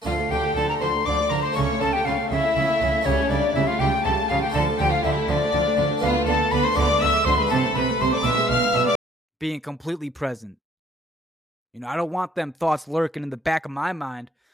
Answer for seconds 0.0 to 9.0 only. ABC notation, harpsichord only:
X:1
M:6/8
L:1/8
Q:3/8=81
K:Dm
V:1 name="Harpsichord"
[A,DA]6 | [A,EA]6 | [A,EG]6 | [A,DF]6 |
[K:Ephr] [A,B,F]3 [^G,B,E]3 | [A,CE]3 [^G,DE]3 |]
V:2 name="Harpsichord" clef=bass
D, D, D, D, D, D, | ^C, C, C, C, C, C, | ^C, C, C, C, C, C, | D, D, D, D, D, D, |
[K:Ephr] D, D, D, D, D, D, | C, C, C, B,, B,, B,, |]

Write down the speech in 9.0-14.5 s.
being completely present. You know, I don't want them thoughts lurking in the back of my mind.